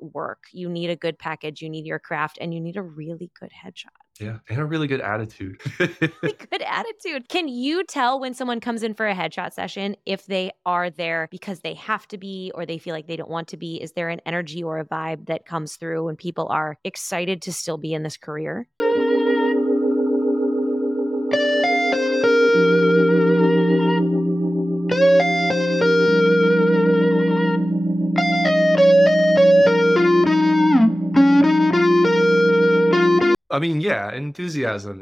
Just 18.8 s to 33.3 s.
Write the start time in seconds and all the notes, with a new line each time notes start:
Already playing: D4 G#4 A#4 C5
18.95 C4 D4 G#4 A#4
21.33 D5
21.63 F5
21.92 C5
22.24 A#4
22.53 F3 C#4 D#4 G4
24.91 C#5
25.20 F5
25.50 C5
25.81 A#4
26.07 F3 G3 C#4 D#4
28.18 F5
28.45 D#5
28.78 C#5
29.06 D#5
29.37 C#5
29.65 F3 G3 C#4 D#4 A#4
29.96 F4
30.26 D#4
31.16 C#4
31.44 D#4
31.73 F4
32.05 A#4
32.93 F4
33.21 G#3 C4 D4 F4 A#4